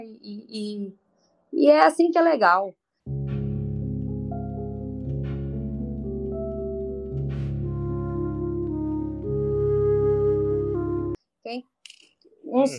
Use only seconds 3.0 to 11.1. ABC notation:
X:1
M:4/4
L:1/16
Q:1/4=60
K:Db
V:1 name="Alto flute"
z16 | z2 F4 E2 A6 F2 |]
V:2 name="Grand piano"
D,, A,, A, C A f A C ^C,, ^C, =A, =B, =G =e G B, | D,, A,, A, D E F E D D,, A,, A, D E F E D |]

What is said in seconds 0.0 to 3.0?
E, e, e é assim que é legal.